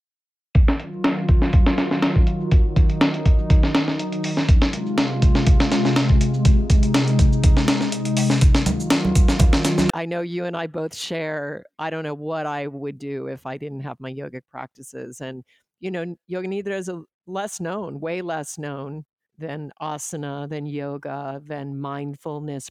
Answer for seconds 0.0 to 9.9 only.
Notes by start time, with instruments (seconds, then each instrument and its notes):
0.55 ambient pad D#3 F#3 F4, kick, closed hi-hat
0.68 snare
0.80 closed hi-hat, shaker
0.93 shaker
1.04 snare, closed hi-hat
1.28 kick, closed hi-hat, shaker
1.42 snare, shaker
1.53 kick, closed hi-hat
1.66 snare
1.78 snare, closed hi-hat, shaker
1.91 snare, shaker
2.02 snare, closed hi-hat
2.16 kick
2.27 closed hi-hat, shaker
2.40 shaker
2.51 ambient pad D#4, kick, closed hi-hat
2.76 kick, closed hi-hat, shaker
2.89 closed hi-hat, shaker
3.01 snare, closed hi-hat
3.14 closed hi-hat
3.25 kick, closed hi-hat, shaker
3.39 shaker
3.50 kick, closed hi-hat
3.63 snare
3.75 snare, closed hi-hat, shaker
3.88 snare, shaker
3.99 closed hi-hat, shaker
4.12 closed hi-hat
4.24 open hi-hat, shaker
4.37 snare, shaker
4.48 ambient pad C3 G#3 F4, kick, closed hi-hat
4.62 snare
4.73 closed hi-hat, shaker
4.86 shaker
4.98 snare, closed hi-hat
5.22 kick, closed hi-hat, shaker
5.35 snare, shaker
5.47 kick, closed hi-hat, shaker
5.60 snare
5.72 snare, closed hi-hat, shaker
5.85 snare, shaker
5.96 snare, closed hi-hat
6.09 kick
6.21 closed hi-hat, shaker
6.34 shaker
6.45 ambient pad D#4, kick, closed hi-hat, shaker
6.70 kick, closed hi-hat, shaker
6.83 closed hi-hat, shaker
6.94 snare, closed hi-hat, shaker
7.08 closed hi-hat
7.19 kick, closed hi-hat, shaker
7.33 shaker
7.44 kick, closed hi-hat, shaker
7.57 snare
7.68 snare, closed hi-hat, shaker
7.81 snare, shaker
7.92 closed hi-hat, shaker
8.05 closed hi-hat
8.17 open hi-hat, shaker
8.30 snare, shaker
8.41 ambient pad D#3 F#3 F4, kick, closed hi-hat, shaker
8.55 snare
8.66 closed hi-hat, high conga, shaker
8.80 shaker
8.90 snare, closed hi-hat, shaker
9.05 high conga
9.15 kick, closed hi-hat, shaker
9.28 snare, shaker
9.39 kick, closed hi-hat, high conga, shaker
9.53 snare
9.65 snare, closed hi-hat, shaker
9.78 snare, high conga, shaker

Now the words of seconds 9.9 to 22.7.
I know you and I both share. I don't know what I would do if I didn't have my yogic practices. And you know, yoga nidra is a less known, way less known than asana, than yoga, than mindfulness